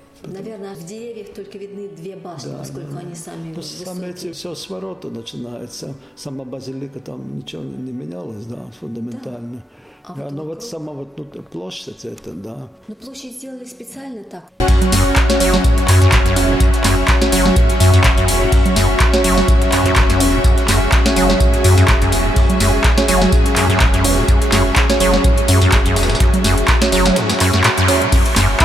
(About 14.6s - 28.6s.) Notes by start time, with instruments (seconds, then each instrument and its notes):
Already playing: string machine C#4 F#4 C#5, string section C#4 F#4 F#5
14.68 acid bass F#2, kick, closed hi-hat, open hi-hat
14.82 closed hi-hat, low conga
14.92 sub bass F#1, acid bass F#2, snare, open hi-hat, tambourine
15.16 string section E5, kick, snare, clap, closed hi-hat, tambourine
15.29 synth stab C#4 F#4 C#5, snare, closed hi-hat
15.40 sub bass F#1, acid bass F#3, synth stab C#4 F#4 C#5, open hi-hat, tambourine
15.54 snare, closed hi-hat, low conga
15.64 acid bass G#2, kick, closed hi-hat, tambourine
15.78 acid bass F#2, snare, closed hi-hat
15.88 acid bass F#2, sub bass F#2, clap, open hi-hat, tambourine
16.02 acid bass F#2, snare, closed hi-hat
16.12 sub bass F#1, acid bass A2, kick, snare, clap, closed hi-hat, tambourine
16.26 acid bass F#2, snare, closed hi-hat
16.36 sub bass E1, acid bass E2, synth stab C#4 F#4 C#5, open hi-hat, tambourine
16.50 acid bass B2
16.60 acid bass F#2, kick, closed hi-hat, tambourine
16.74 snare, closed hi-hat
16.84 sub bass F#1, acid bass F#2, snare, clap, open hi-hat, tambourine
17.08 kick, snare, clap, closed hi-hat, tambourine
17.22 synth stab C#4 F#4 C#5, snare, closed hi-hat
17.32 sub bass F#1, acid bass F#3, synth stab C#4 F#4 C#5, open hi-hat, tambourine
17.46 snare, low conga
17.56 acid bass G#2, kick, closed hi-hat, tambourine
17.70 acid bass F#2, snare, closed hi-hat
17.80 sub bass F#2, acid bass F#2, synth stab C#4 F#4 E5, open hi-hat, tambourine
17.94 acid bass F#2, closed hi-hat
18.04 sub bass F#1, acid bass A2, kick, snare, clap, closed hi-hat, tambourine
18.18 acid bass F#2, closed hi-hat
18.28 sub bass E1, acid bass E2, open hi-hat, tambourine
18.42 acid bass B2
18.52 acid bass F#2, kick, closed hi-hat, open hi-hat
18.66 closed hi-hat, low conga
18.76 sub bass F#1, acid bass F#2, snare, open hi-hat, tambourine
19.00 kick, snare, clap, closed hi-hat, tambourine
19.13 synth stab C#4 F#4 C#5, snare, closed hi-hat
19.24 sub bass F#1, acid bass F#3, synth stab C#4 F#4 C#5, open hi-hat, tambourine
19.38 snare, closed hi-hat, low conga
19.48 acid bass G#2, kick, closed hi-hat, tambourine
19.62 acid bass F#2, snare, closed hi-hat
19.72 acid bass F#2, sub bass F#2, clap, open hi-hat, tambourine
19.86 acid bass F#2, synth stab C#4 F#4 C#5, snare, closed hi-hat
19.96 sub bass F#1, acid bass A2, kick, snare, clap, closed hi-hat, tambourine
20.10 acid bass F#2, snare, closed hi-hat
20.20 sub bass E1, acid bass E2, synth stab C#4 F#4 C#5, open hi-hat, tambourine
20.34 acid bass B2
20.44 acid bass F#2, string machine G#4, kick, closed hi-hat, tambourine
20.58 snare, closed hi-hat
20.68 sub bass F#1, acid bass F#2, snare, clap, open hi-hat, tambourine
20.92 kick, snare, clap, closed hi-hat, tambourine
21.06 synth stab C#4 F#4 C#5, snare, closed hi-hat
21.16 sub bass F#1, acid bass F#3, synth stab C#4 F#4 C#5, open hi-hat, tambourine
21.30 snare, low conga
21.40 acid bass G#2, kick, closed hi-hat, tambourine
21.54 acid bass F#2, snare, closed hi-hat
21.64 acid bass F#2, sub bass F#2, synth stab C#4 F#4 E5, open hi-hat, tambourine
21.78 acid bass F#2, closed hi-hat
21.88 sub bass F#1, acid bass A2, kick, snare, clap, closed hi-hat, tambourine
22.02 acid bass F#2, closed hi-hat
22.12 sub bass E1, acid bass E2, open hi-hat, tambourine
22.26 acid bass B2
22.36 acid bass F#2, kick, closed hi-hat, open hi-hat
22.50 closed hi-hat, low conga
22.60 sub bass F#1, acid bass F#2, snare, open hi-hat, tambourine
22.84 kick, snare, clap, closed hi-hat, tambourine
22.98 synth stab C#4 F#4 C#5, snare, closed hi-hat
23.08 sub bass F#1, acid bass F#3, synth stab C#4 F#4 C#5, open hi-hat, tambourine
23.22 snare, closed hi-hat, low conga
23.32 acid bass G#2, kick, closed hi-hat, tambourine
23.46 acid bass F#2, snare, closed hi-hat
23.56 sub bass F#2, acid bass F#2, clap, open hi-hat, tambourine
23.70 acid bass F#2, snare, closed hi-hat
23.80 sub bass F#1, acid bass A2, kick, snare, clap, closed hi-hat, tambourine
23.94 acid bass F#2, snare, closed hi-hat
24.04 sub bass E1, acid bass E2, synth stab C#4 F#4 C#5, open hi-hat, tambourine
24.18 acid bass B2
24.28 acid bass F#2, kick, closed hi-hat, tambourine
24.42 snare, closed hi-hat
24.52 sub bass F#1, acid bass F#2, snare, clap, open hi-hat, tambourine
24.76 kick, snare, clap, closed hi-hat, tambourine
24.90 synth stab C#4 F#4 C#5, snare, closed hi-hat
25.00 sub bass F#1, acid bass F#3, synth stab C#4 F#4 C#5, open hi-hat, tambourine
25.14 snare, low conga
25.24 acid bass G#2, kick, closed hi-hat, tambourine
25.38 acid bass F#2, closed hi-hat
25.48 sub bass F#2, acid bass F#2, synth stab C#4 F#4 E5, open hi-hat, tambourine
25.62 acid bass F#2, closed hi-hat
25.72 sub bass F#1, acid bass A2, kick, snare, clap, closed hi-hat, tambourine
25.86 acid bass F#2, closed hi-hat
25.96 sub bass E1, acid bass E2, snare, open hi-hat, tambourine
26.03 snare, tambourine
26.10 acid bass B2, snare, tambourine
26.15 snare, tambourine
26.20 acid bass F#2, kick, snare, closed hi-hat
26.34 closed hi-hat, low conga
26.44 sub bass F#1, acid bass F#2, snare, open hi-hat, tambourine
26.58 closed hi-hat
26.68 kick, snare, clap, closed hi-hat, tambourine
26.82 synth stab C#4 F#4 C#5, snare, closed hi-hat
26.92 sub bass F#1, acid bass F#3, synth stab C#4 F#4 C#5, snare, open hi-hat, tambourine
27.06 snare, closed hi-hat, tambourine, low conga
27.16 acid bass G#2, snare, closed hi-hat, tambourine
27.30 acid bass F#2, snare, closed hi-hat, tambourine
27.40 acid bass F#2, clap, open hi-hat, tambourine
27.54 acid bass F#2, snare, closed hi-hat
27.64 acid bass A2, snare, clap, closed hi-hat, tambourine
27.78 acid bass F#2, snare, closed hi-hat
27.88 acid bass E2, synth stab C#4 F#4 C#5, open hi-hat, tambourine
28.02 acid bass B2, closed hi-hat
28.12 acid bass F#2, string section C#4, kick, closed hi-hat, crash, tambourine, high conga
28.26 snare, closed hi-hat
28.36 sub bass F#1, acid bass F#2, string section F#4, snare, clap, open hi-hat, tambourine, high conga
28.60 muted trumpet E4, kick, snare, clap, closed hi-hat, tambourine, high conga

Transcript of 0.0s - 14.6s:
Наверное, в деревьях только видны две башни, да, поскольку да. они сами ну, Там эти все с ворота начинается. Сама базилика там ничего не менялось, да, фундаментально. Да. А да, вот но вот сама вот ну, площадь это, да. Но площадь сделали специально так.